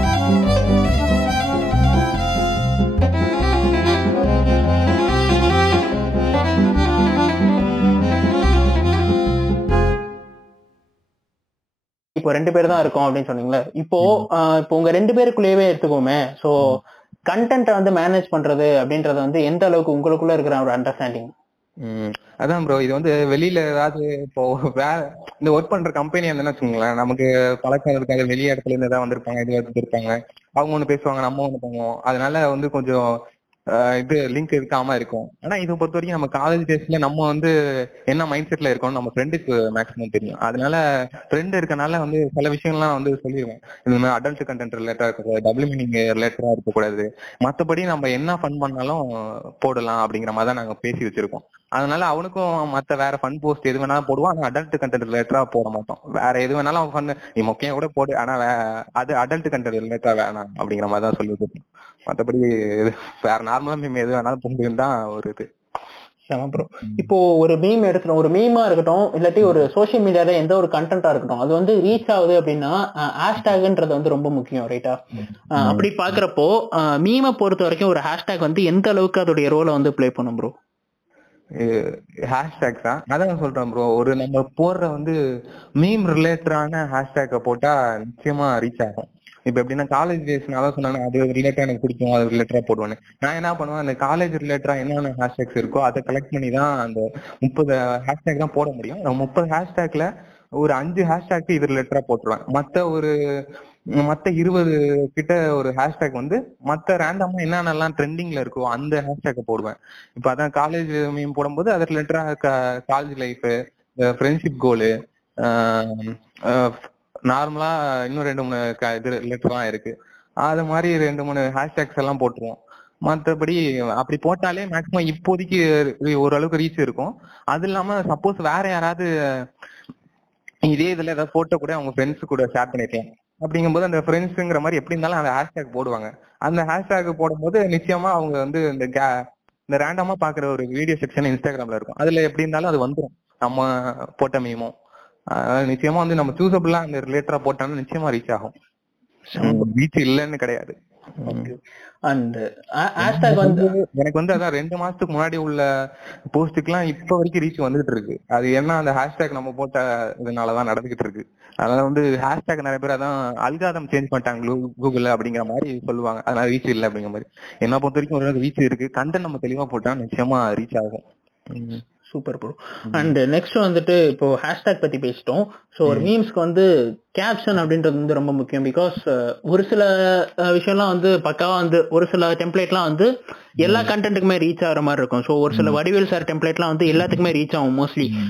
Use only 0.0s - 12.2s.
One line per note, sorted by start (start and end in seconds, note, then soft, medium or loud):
0.03 0.30 G2 loud
0.03 0.16 E4 medium
0.03 0.14 G5 loud
0.13 0.37 C#4 medium
0.13 0.36 F5 medium
0.26 0.44 G3 medium
0.26 0.44 C4 medium
0.26 0.45 E4 medium
0.26 0.45 G4 medium
0.35 0.48 C4 medium
0.35 0.44 E5 medium
0.45 0.90 G1 medium
0.45 0.57 B3 medium
0.45 0.58 D5 loud
0.56 0.68 G#3 medium
0.56 0.65 C5 medium
0.64 0.85 G3 medium
0.64 0.85 B3 medium
0.64 0.87 B3 medium
0.64 0.85 D4 medium
0.64 0.86 D5 loud
0.69 0.86 G4 medium
0.85 1.14 D2 loud
0.85 0.96 B3 medium
0.85 0.95 E5 loud
0.93 0.99 F5 medium
0.98 1.04 D4 medium
0.98 1.27 E5 loud
1.05 1.26 G3 soft
1.05 1.27 B3 medium
1.05 1.31 C4 medium
1.10 1.27 D4 medium
1.10 1.27 G4 medium
1.28 1.74 F1 medium
1.28 1.41 G5 loud
1.33 1.43 C4 loud
1.40 1.63 F5 medium
1.44 1.64 C#4 medium
1.52 1.69 G#3 medium
1.52 1.70 C4 medium
1.52 1.70 F4 medium
1.52 1.70 G#4 medium
1.61 1.72 E5 medium
1.66 1.74 C4 medium
1.71 1.98 C2 loud
1.71 1.85 G5 medium
1.75 1.85 C4 medium
1.83 1.95 C#4 medium
1.83 1.95 F5 medium
1.93 2.11 G#3 medium
1.93 2.11 C4 medium
1.93 2.15 E4 medium
1.93 2.11 F4 medium
1.93 2.12 G#4 medium
1.93 2.15 G5 loud
2.14 2.58 F1 loud
2.14 2.75 C4 medium
2.14 2.74 F5 loud
2.35 2.53 G#3 medium
2.35 2.53 C4 medium
2.35 2.54 F4 medium
2.35 2.54 G#4 medium
2.56 2.81 C2 loud
2.78 2.95 G#3 medium
2.78 2.96 C4 medium
2.78 2.96 F4 medium
2.78 2.96 G#4 medium
2.98 3.23 F2 loud
2.98 3.05 G#3 loud
2.98 3.06 C4 loud
3.11 3.30 C4 medium
3.11 3.35 E4 medium
3.20 3.37 G#3 medium
3.20 3.38 C4 medium
3.20 3.38 F4 medium
3.20 3.38 G#4 medium
3.32 3.41 C#4 medium
3.32 3.44 F4 medium
3.40 3.82 C2 medium
3.40 3.52 C4 medium
3.40 3.55 G4 loud
3.51 3.68 C#4 medium
3.51 3.72 F4 loud
3.62 3.79 G#3 medium
3.62 3.80 C4 medium
3.62 3.80 F4 medium
3.62 3.80 G#4 medium
3.69 3.79 C4 medium
3.69 3.73 C#4 medium
3.69 3.82 E4 medium
3.69 3.74 F4 medium
3.81 4.07 F2 loud
3.81 3.84 C4 loud
3.81 3.88 E4 medium
3.81 3.89 F4 loud
3.87 3.93 C#4 loud
3.87 3.95 F4 loud
3.87 3.90 G4 medium
3.93 4.14 C4 medium
3.93 4.13 E4 medium
4.04 4.21 G#3 medium
4.04 4.22 C4 medium
4.04 4.22 F4 medium
4.04 4.22 G#4 medium
4.13 4.23 B3 medium
4.13 4.26 C#4 medium
4.23 4.66 C2 loud
4.23 4.43 G#3 medium
4.23 4.44 C4 loud
4.44 4.60 G#3 medium
4.44 4.64 G#3 medium
4.44 4.65 C4 loud
4.44 4.64 C4 medium
4.48 4.64 F4 medium
4.48 4.65 G#4 medium
4.62 4.83 G#3 loud
4.66 4.92 F2 loud
4.66 4.89 C4 loud
4.84 5.04 G#3 medium
4.84 4.97 C4 medium
4.84 5.05 C4 medium
4.84 5.01 E4 loud
4.88 5.05 F4 medium
4.88 5.05 G#4 medium
4.96 5.07 C#4 medium
4.96 5.10 F4 loud
5.05 5.51 C2 loud
5.05 5.28 C4 medium
5.05 5.31 G4 loud
5.28 5.47 G#3 medium
5.28 5.48 C4 medium
5.28 5.36 C#4 medium
5.28 5.40 F4 loud
5.28 5.48 F4 medium
5.28 5.48 G#4 medium
5.38 5.48 C#4 medium
5.38 5.51 F4 loud
5.49 5.76 F2 loud
5.49 5.71 C4 loud
5.49 5.74 G4 loud
5.70 5.89 G#3 medium
5.70 5.89 C4 medium
5.70 5.82 C#4 medium
5.70 5.84 F4 loud
5.70 5.89 F4 medium
5.70 5.90 G#4 medium
5.81 5.91 C4 medium
5.81 5.93 E4 medium
5.90 6.34 C2 medium
5.90 6.09 G#3 medium
5.90 6.13 C4 medium
6.10 6.31 G#3 medium
6.10 6.31 C4 medium
6.15 6.35 C4 loud
6.15 6.31 F4 medium
6.15 6.32 G#4 medium
6.31 6.59 F2 loud
6.31 6.44 B3 medium
6.31 6.45 D4 loud
6.44 6.64 C4 medium
6.44 6.66 E4 medium
6.56 6.73 G3 medium
6.56 6.73 B3 medium
6.56 6.73 D4 medium
6.56 6.74 G4 medium
6.63 6.71 D4 medium
6.63 6.74 F4 medium
6.73 7.18 D2 medium
6.73 6.83 D4 medium
6.73 6.87 G4 loud
6.85 7.07 D4 medium
6.85 7.08 F4 loud
6.97 7.14 G3 medium
6.97 7.14 B3 soft
6.97 7.15 D4 medium
6.97 7.15 G4 medium
7.06 7.17 C4 medium
7.06 7.17 E4 medium
7.15 7.43 F2 loud
7.15 7.28 D4 loud
7.15 7.30 F4 loud
7.28 7.50 C4 medium
7.28 7.50 E4 medium
7.39 7.56 G3 medium
7.39 7.57 B3 medium
7.39 7.57 D4 medium
7.39 7.57 G4 medium
7.47 7.58 B3 medium
7.47 7.59 D4 medium
7.57 8.01 D2 loud
7.57 8.00 G3 medium
7.57 8.00 B3 medium
7.80 7.98 G3 medium
7.80 7.98 B3 medium
7.80 7.99 D4 medium
7.80 7.99 G4 medium
7.97 8.26 F2 loud
7.97 8.10 G#3 loud
7.97 8.13 C4 loud
8.09 8.32 C4 medium
8.09 8.33 E4 medium
8.22 8.40 G#3 medium
8.22 8.40 C4 medium
8.22 8.41 F4 medium
8.22 8.40 G#4 medium
8.31 8.42 C#4 medium
8.31 8.44 F4 medium
8.41 8.84 C2 medium
8.41 8.54 C4 medium
8.41 8.55 G4 loud
8.53 8.75 C#4 medium
8.53 8.77 F4 medium
8.64 8.82 G#3 medium
8.64 8.82 C4 soft
8.64 8.82 F4 medium
8.64 8.83 G#4 medium
8.74 8.83 C4 medium
8.74 8.83 E4 medium
8.84 9.09 F2 loud
8.84 8.92 C4 medium
8.84 8.94 F4 loud
8.93 9.00 E4 medium
8.93 9.01 G4 medium
8.99 9.49 C4 medium
8.99 9.48 F4 loud
9.07 9.24 G#3 medium
9.07 9.24 C4 medium
9.07 9.25 F4 medium
9.07 9.25 G#4 medium
9.26 9.52 C2 loud
9.48 9.66 G#3 medium
9.48 9.66 C4 medium
9.48 9.66 F4 soft
9.48 9.66 G#4 medium
9.69 9.88 F1 loud
9.69 9.90 G#3 medium
9.69 9.90 C4 medium
9.69 9.89 F4 medium
9.69 9.89 G#4 medium
9.69 9.90 G#4 loud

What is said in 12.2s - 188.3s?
இப்போ ரெண்டு பேர் தான் இருக்கோம் அப்படின்னு சொன்னீங்களே? இப்போ இப்போ உங்க ரெண்டு பேருக்குள்ளேயே எடுத்துக்கோமே. சோ கண்டென்ட்டை வந்து மேனேஜ் பண்றது அப்படின்றது வந்து எந்த அளவுக்கு உங்களுக்குள்ள இருக்கிற ஒரு அண்டர்ஸ்டாண்டிங் அதான் ப்ரோ இது வந்து வெளியில ஏதாவது இப்போ வேற இந்த ஒர்க் பண்ற கம்பெனி இருந்தேன்னு வச்சுக்கோங்களேன் நமக்கு பழக்கம் இருக்காது வெளிய இடத்துல இருந்து ஏதாவது வந்திருப்பாங்க இது வந்திருப்பாங்க. அவங்க ஒண்ணு பேசுவாங்க நம்ம ஒண்ணு பண்ணுவோம். அதனால வந்து கொஞ்சம் இது லிங்க் இருக்காம இருக்கும். ஆனா இதை பொறுத்த வரைக்கும் நம்ம காலேஜ் டேஸ்ல நம்ம வந்து என்ன மைண்ட் செட்ல இருக்கோம் நம்ம ஃப்ரெண்டுக்கு மேக்ஸிமம் தெரியும். அதனால ஃப்ரெண்ட் இருக்கனால வந்து சில விஷயங்கள்லாம் வந்து சொல்லிடுவேன் இந்த மாதிரி அடல்ட் கண்டென்ட் ரிலேட்டடா இருக்கக்கூடாது டபுள் மீனிங் ரிலேட்டடா இருக்கக்கூடாது. மத்தபடி நம்ம என்ன ஃபன் பண்ணாலும் போடலாம் அப்படிங்கிற மாதிரி தான் நாங்க பேசி வச்சிருக்கோம். அதனால அவனுக்கும் மத்த வேற ஃபன் போஸ்ட் எது வேணாலும் போடுவான். ஆனா அடல்ட் கண்டென்ட் ரிலேட்டடா போட மாட்டோம் வேற எது வேணாலும் அவன் ஃபன் நீ மொக்கையா கூட போடு. ஆனா அது அடல்ட் கண்டென்ட் ரிலேட்டடா வேணாம் அப்படிங்கிற மாதிரி தான் சொல்லி மத்தபடி வேற நார்மலா மீம் எது வேணாலும் போடுன்னு தான் ஒரு இது. ப்ரோ இப்போ ஒரு மீம் எடுக்கணும். ஒரு மீமா இருக்கட்டும் இல்லாட்டி ஒரு சோஷியல் மீடியால எந்த ஒரு கண்டென்ட்டா இருக்கட்டும் அது வந்து ரீச் ஆகுது அப்படின்னா ஹேஷ்டேக்ன்றது வந்து ரொம்ப முக்கியம் ரைட்டா அப்படி பாக்குறப்போ மீமை பொறுத்த வரைக்கும் ஒரு ஹேஷ்டேக் வந்து எந்த அளவுக்கு அதோடைய ரோலை வந்து ப்ளே பண்ணும் ப்ரோ ஹேஷ்டேக் தான். அதான் சொல்றேன் ப்ரோ ஒரு நம்ம போடுற வந்து மீம் ரிலேட்டடான ஹேஷ்டேக்கை போட்டா நிச்சயமா ரீச் ஆகும். இப்ப எப்படின்னா காலேஜ் டேஸ் நான் அது ரிலேட்டா எனக்கு பிடிக்கும் அது ரிலேட்டடா போடுவேன் நான் என்ன பண்ணுவேன் அந்த காலேஜ் ரிலேட்டடா என்னென்ன ஹேஷ்டேக்ஸ் இருக்கோ அதை கலெக்ட் பண்ணி தான் அந்த முப்பது ஹேஷ்டேக் தான் போட முடியும். முப்பது ஹேஷ்டேக்ல ஒரு அஞ்சு ஹேஷ்டேக் இது ரிலேட்டடா போட்டுருவேன். மத்த ஒரு மத்த இருபது கிட்ட ஒரு ஹேஷ்டேக் வந்து மத்த ரேண்டமா என்னென்னலாம் ட்ரெண்டிங்ல இருக்கோ அந்த ஹேஷ்டேக் போடுவேன். இப்ப அதான் காலேஜ் மீம் போடும்போது அது ரிலேட்டடா காலேஜ் லைஃப் ஃப்ரெண்ட்ஷிப் கோலு நார்மலா இன்னும் ரெண்டு மூணு இது ரிலேட்டடா இருக்கு. அது மாதிரி ரெண்டு மூணு ஹேஷ்டேக்ஸ் எல்லாம் போட்டுருவோம். மற்றபடி அப்படி போட்டாலே மேக்ஸிமம் இப்போதைக்கு ஓரளவுக்கு ரீச் இருக்கும். அது இல்லாம சப்போஸ் வேற யாராவது இதே இதுல ஏதாவது போட்டோ கூட அவங்க ஃப்ரெண்ட்ஸ் கூட ஷேர் பண்ணிருக்கலாம். அப்படிங்கும்போது அந்த ஃப்ரெண்ட்ஸுங்கிற மாதிரி எப்படி இருந்தாலும் அந்த ஹேஷ்டேக் போடுவாங்க. அந்த ஹேஷ்டேக் போடும்போது நிச்சயமா அவங்க வந்து இந்த கே இந்த ரேண்டமா பாக்குற ஒரு வீடியோ செக்ஷன் இன்ஸ்டாகிராம்ல இருக்கும். அதுல எப்படி இருந்தாலும் அது வந்துடும் நம்ம போட்ட மீமும் நிச்சயமா வந்து நம்ம சூசபிளா அந்த ரிலேட்டடா போட்டோம்னா நிச்சயமா ரீச் ஆகும். ரீச் இல்லைன்னு கிடையாது. எனக்கு வந்து அதான் ரெண்டு மாசத்துக்கு முன்னாடி உள்ள போஸ்டுக்குலாம் இப்ப வரைக்கும் ரீச் வந்துகிட்டு இருக்கு. அது என்ன அந்த ஹேஷ்டேக் நம்ம போட்ட இதனாலதான் நடந்துகிட்டு இருக்கு. அதனால வந்து ஹேஷ்டேக் நிறைய பேர் அதான் அல்காதம் சேஞ்ச் பண்ணிட்டாங்க கூகுள் அப்படிங்கிற மாதிரி சொல்லுவாங்க. அதனால ரீச் இல்லை அப்படிங்கிற மாதிரி. என்ன பொறுத்த வரைக்கும் ஒரு ரீச் இருக்கு. கண்டென்ட் நம்ம தெளிவா போட்டா நிச்சயமா ரீச் ஆகும். சூப்பர் ப்ரோ அண்ட் நெக்ஸ்ட் வந்துட்டு இப்போ ஹேஷ்டேக் பத்தி பேசிட்டோம். ஸோ ஒரு மீம்ஸ்க்கு வந்து கேப்ஷன் அப்படின்றது வந்து ரொம்ப முக்கியம் பிகாஸ் ஒரு சில விஷயம்லாம் வந்து பக்காவா வந்து ஒரு சில டெம்ப்ளேட்லாம் வந்து எல்லா கண்டென்ட்டுக்குமே ரீச் ஆகிற மாதிரி இருக்கும். ஸோ ஒரு சில வடிவேல் சார் டெம்ப்ளேட்லாம் வந்து எல்லாத்துக்குமே ரீச் ஆகும் மோஸ்ட்லி